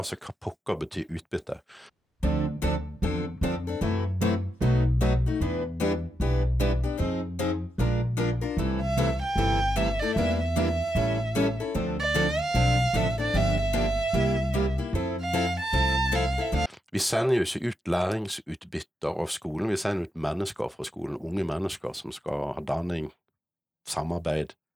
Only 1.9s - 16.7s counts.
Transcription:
2.23 D2 D3 F3 C4 D4 A4
2.62 D2 D3 F3 C4 D4 A4
3.02 E2 D3 F3 C4 D4 A4
3.41 F2 D3 F3 C4 D4 A4
3.67 C4 D4 A4
3.81 F#2 C3 E3 F#3 A3 C4 E4 F#4 A4
4.21 C3 E3 F#3 A3 C4 E4 F#4 A4
4.61 B1 B2 F#3 A3 D#4 F#4 B4
5.01 B2 F#3 A3 D#4 F#4 B4
5.26 A3 D#4 F#4
5.40 E2 E3 G3 B3 D4 E4 G4 B4
5.80 E3 G3 B3 D4 E4 G4 B4
6.20 B1 E3 G3 B3 D4 E4 G4 B4
6.60 E3 G3 B3 D4 E4 G4 B4
6.83 B3 D4 G4
6.98 F2 F3 C4 D#4 G#4
7.39 F3 C4 D#4 G#4
7.78 A#1 F3 G#3 D4 F4 A#4
8.17 F3 G#3 D4 F4 A#4
8.41 D4 F4 A#4
8.57 C2 C3 E3 G3 A3 C4 E4 A4
8.82 E5
8.97 C3 E3 G3 A3 C4 E4 A4
9.22 G5
9.36 G1 C3 E3 G3 A3 C4 E4 A4
9.76 C3 E3 G3 A3 C4 E4 A4 E5
9.99 A3 E4 A4 D5
10.15 E2 E3 G3 A#3 D4 E4 G4 A#4 E5
10.40 E5
10.56 E3 G3 A#3 D4 E4 G4 A#4
10.95 A1 E3 G3 C#4 E4 A4
11.35 E3 G3 C#4 E4 A4
11.60 C#4 E4 A4
11.74 D2 D3 F3 C4 D4 A4
12.00 D5
12.14 D3 F3 C4 D4 A4
12.40 F5
12.54 B1 D3 F3 C4 D4 A4
12.93 A1 D3 F3 C4 D4 A4 E5
13.18 C4 D4 A4 D5
13.34 G1 D3 F3 A#3 D4 G4 E5
13.61 E5
13.73 D3 F3 A#3 D4 G4
14.13 C2 C3 G3 A#3 E4 G4
14.54 C3 G3 A#3 E4 G4
14.78 A#3 E4 G4
14.93 F2 F3 C4 E4 A4
15.20 F5
15.33 F3 C4 E4 A4
15.60 A5
15.73 C2 F3 C4 E4 A4
16.12 F3 C4 E4 A4 F5
16.38 C4 E4 A4 E5
16.52 D2 D3 F3 C4 D4 A4
16.56 F5

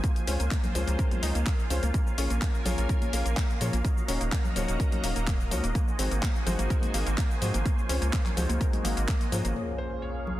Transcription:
Already playing: G#5
0.03 A#3 F4 C5 F5, kick, closed hi-hat, cabasa
0.16 closed hi-hat, cabasa
0.27 C#2 G#3 C4 C#4 F4 C5, open hi-hat, cabasa
0.40 C#2 A#3, closed hi-hat, cabasa
0.51 A#3, kick, clap, closed hi-hat, cabasa
0.64 closed hi-hat, low conga, cabasa
0.75 C#2 F3 G#3 C4 C#4 F4 C5, open hi-hat, low conga, cabasa
0.87 C#2 A#3, closed hi-hat, high conga, cabasa
0.99 A#4, kick, closed hi-hat, cabasa
1.11 closed hi-hat, high conga, low conga, cabasa
1.23 C#2 G#3 C4 C#4 D#4 F4 D#5, open hi-hat, cabasa
1.35 C#2 A#3, closed hi-hat, cabasa
1.46 A#4, kick, clap, closed hi-hat, cabasa
1.59 cabasa
1.70 C#2 G#3 C4 C#4 F4 C5, open hi-hat, cabasa
1.82 C#2 A#3, closed hi-hat, high conga, cabasa
1.94 A#3 A#4 G#5, kick, closed hi-hat, cabasa
2.07 cabasa
2.18 A#1 A#3 C#4 F4 G#4 C#5, open hi-hat, cabasa
2.30 A#1 A#3, closed hi-hat, cabasa
2.42 A#3, kick, clap, closed hi-hat, cabasa
2.55 cabasa
2.65 A#1 F3 A#3 C#4 F4 G#4 C#5, open hi-hat, low conga, cabasa
2.77 A#1 A#3, closed hi-hat, high conga, cabasa
2.89 A#4, kick, closed hi-hat, cabasa
3.02 closed hi-hat, high conga, cabasa
3.13 A#1 A#3 C#4 F4 G#4 F5, open hi-hat, cabasa
3.25 A#1 A#3, closed hi-hat, cabasa
3.37 A#3, kick, clap, closed hi-hat, cabasa
3.50 cabasa
3.61 A#2 F3 A#3 C#4 F4 G#4 C#5, open hi-hat, cabasa
3.73 A#1 A#3, closed hi-hat, high conga, cabasa
3.85 A#3 F#4 D#5 A#5, kick, closed hi-hat, cabasa
3.98 cabasa
4.08 D#1 A#3 C#4 D#4 F#4 C#5, open hi-hat, cabasa
4.21 D#1 A#3, closed hi-hat, cabasa
4.32 A#3, kick, clap, closed hi-hat, cabasa
4.45 low conga, cabasa
4.56 D#1 F3 A#3 C#4 D#4 F#4 C#5, open hi-hat, low conga, cabasa
4.68 D#1 A#3, closed hi-hat, high conga, cabasa
4.80 A#4, kick, closed hi-hat, cabasa
4.91 closed hi-hat, high conga, low conga, cabasa
5.03 D#1 A#3 C#4 D#4 F#4 F5, open hi-hat, cabasa
5.16 D#1 A#3, closed hi-hat, cabasa
5.27 A#3, kick, clap, closed hi-hat, cabasa
5.40 cabasa
5.51 C#2 F3 A#3 C#4 D#4 F#4 C#5, open hi-hat, cabasa
5.63 D#1 A#3, closed hi-hat, high conga, cabasa
5.75 A#3 F#4 C5 G#5, kick, closed hi-hat, cabasa
5.88 cabasa
5.99 G#1 G#3 C4 D#4 F#4 C5, open hi-hat, cabasa
6.11 G#1 A#3, closed hi-hat, cabasa
6.23 A#3, kick, clap, closed hi-hat, cabasa
6.36 cabasa
6.46 G#1 F3 G#3 C4 D#4 F#4 C5, open hi-hat, low conga, cabasa
6.59 G#1 A#3, closed hi-hat, high conga, cabasa
6.70 A#4, kick, closed hi-hat, cabasa
6.82 closed hi-hat, high conga, cabasa
6.94 G#1 G#3 A#3 C4 D#4 F#4 F5, open hi-hat, cabasa
7.06 G#1 A#3, closed hi-hat, cabasa
7.18 A#3, kick, clap, closed hi-hat, cabasa
7.31 cabasa
7.42 G#2 F3 G#3 C4 D#4 F#4 C5, open hi-hat, cabasa
7.54 G#1 A#3, closed hi-hat, high conga, cabasa
7.65 A#3 F4 C#5, kick, closed hi-hat, cabasa
7.79 cabasa
7.89 C#2 G#3 C4 C#4 F4 C5, open hi-hat, cabasa
8.02 C#2 A#3, closed hi-hat, cabasa
8.13 A#3, kick, clap, closed hi-hat, cabasa
8.26 clap, closed hi-hat, low conga, cabasa
8.37 C#2 F3 G#3 C4 D#4 F#4 C5, open hi-hat, low conga, cabasa
8.49 C#2 A#3, closed hi-hat, high conga, cabasa
8.61 F#4 A#4 D#5, kick, closed hi-hat, cabasa
8.73 closed hi-hat, high conga, low conga, cabasa
8.84 G#1 G#3 A#3 C4 D#4 F#4 F5, open hi-hat, cabasa
8.97 G#1 A#3, closed hi-hat, cabasa
9.08 A#3, kick, clap, closed hi-hat, cabasa
9.21 closed hi-hat, cabasa
9.32 G#2 F3 A#3 C#4 F4 G#4 C5, open hi-hat, cabasa
9.44 G#1 A#3, closed hi-hat, high conga, cabasa
9.56 A#3 C#4 F4 G#4 C#5 F5, impact
9.78 C5
10.02 C#5
10.27 low conga

